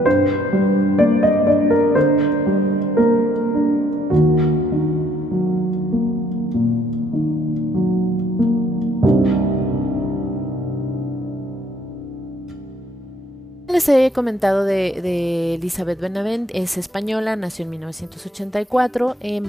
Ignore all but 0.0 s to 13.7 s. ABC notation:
X:1
M:4/4
L:1/16
Q:1/4=51
K:Cm
V:1 name="Upright piano"
c4 d e d B c4 B4 | _G12- G2 z2 | [C,,G,,G,CEG]16 |]
V:2 name="Upright piano" clef=bass
G,,2 G,2 B,2 D2 D,2 G,2 B,2 D2 | E,,2 E,2 _G,2 B,2 B,,2 E,2 G,2 B,2 | z16 |]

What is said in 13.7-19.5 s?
les he comentado de, Elizabeth Benavent, es española, nació en 1984 en